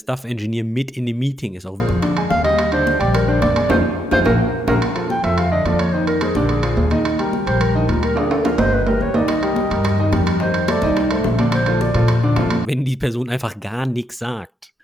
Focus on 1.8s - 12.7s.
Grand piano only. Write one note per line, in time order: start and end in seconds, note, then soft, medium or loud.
1.80 1.97 F3 medium
1.80 1.98 F4 medium
1.80 1.98 F5 medium
2.02 2.14 D3 medium
2.02 2.14 D4 medium
2.02 2.14 D5 medium
2.16 2.39 G#3 medium
2.16 2.40 G#4 medium
2.16 2.40 G#5 medium
2.44 2.67 G3 medium
2.44 2.67 G4 medium
2.44 2.68 G5 medium
2.72 2.95 D3 medium
2.72 2.95 D4 medium
2.72 2.95 D5 medium
2.99 3.23 G3 medium
2.99 3.23 G4 medium
2.99 3.23 G5 medium
3.28 3.51 D3 medium
3.28 3.51 D4 medium
3.28 3.51 D5 medium
3.56 3.68 G#3 medium
3.56 3.68 G#4 medium
3.56 3.68 G#5 medium
3.69 3.78 D#4 medium
3.69 3.78 F4 medium
3.69 3.78 G#4 medium
4.11 4.21 D#4 medium
4.11 4.21 F4 medium
4.11 4.21 G#4 medium
4.25 4.35 F#4 medium
4.25 4.35 G#4 loud
4.25 4.35 A#4 medium
4.68 4.77 F#4 medium
4.68 4.77 G#4 medium
4.68 4.77 A#4 medium
4.95 5.18 F3 medium
4.95 5.19 F4 medium
4.95 5.19 A4 medium
5.23 5.46 F3 medium
5.23 5.47 F4 medium
5.23 5.47 A4 medium
5.51 5.63 D3 medium
5.51 5.63 D4 medium
5.51 5.63 D5 medium
5.66 5.89 F3 medium
5.66 5.89 F4 medium
5.66 5.89 A4 medium
5.94 6.17 D#3 medium
5.94 6.17 D#4 medium
5.94 6.17 D#5 medium
6.22 6.33 G#3 medium
6.22 6.33 G#4 medium
6.22 6.34 C5 medium
6.36 6.59 D3 medium
6.36 6.59 D4 medium
6.36 6.59 D5 medium
6.63 6.86 F3 medium
6.63 6.87 F4 medium
6.63 6.87 G#4 medium
6.91 7.14 D#3 medium
6.91 7.14 D#4 medium
6.91 7.15 D#5 medium
7.19 7.42 G3 medium
7.19 7.42 G4 medium
7.19 7.42 A#4 medium
7.47 7.70 G3 medium
7.47 7.70 G4 medium
7.47 7.70 A#4 medium
7.75 7.87 D#3 medium
7.75 7.87 D#4 medium
7.75 7.87 D#5 medium
7.88 8.12 G3 medium
7.88 8.12 G4 medium
7.88 8.12 A#4 medium
8.15 8.39 D3 medium
8.15 8.39 D4 medium
8.15 8.39 D5 medium
8.44 8.56 F3 medium
8.44 8.56 F4 medium
8.44 8.56 G#4 medium
8.57 8.81 D#3 medium
8.57 8.82 D#4 medium
8.57 8.82 D#5 medium
8.87 9.10 G3 medium
8.87 9.10 G4 medium
8.87 9.10 B4 medium
9.14 9.38 D#3 medium
9.14 9.38 D#4 medium
9.14 9.38 D#5 medium
9.43 9.66 G3 medium
9.43 9.66 G4 medium
9.43 9.66 A#4 medium
9.71 9.94 G3 medium
9.71 9.94 G4 medium
9.71 9.95 A#4 medium
10.00 10.11 D#3 medium
10.00 10.11 D#4 medium
10.00 10.11 D#5 medium
10.13 10.36 G3 medium
10.13 10.36 G4 medium
10.13 10.36 A#4 medium
10.41 10.64 D#3 medium
10.41 10.64 D#4 medium
10.41 10.64 D#5 medium
10.69 10.80 A3 medium
10.69 10.81 A4 medium
10.69 10.81 C5 medium
10.83 11.06 D#3 medium
10.83 11.06 D#4 medium
10.83 11.06 D#5 medium
11.11 11.34 A3 medium
11.11 11.34 A4 medium
11.11 11.34 C5 medium
11.39 11.62 D3 medium
11.39 11.62 D4 medium
11.39 11.62 D5 medium
11.67 11.90 F3 medium
11.67 11.90 F4 medium
11.67 11.90 A4 medium
11.95 12.18 F3 medium
11.95 12.18 F4 medium
11.95 12.18 A4 medium
12.23 12.35 D3 medium
12.23 12.35 D4 medium
12.23 12.35 D5 medium
12.39 12.61 F3 medium
12.39 12.61 F4 medium
12.39 12.61 A4 medium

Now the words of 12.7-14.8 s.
wenn die Person einfach gar nichts sagt.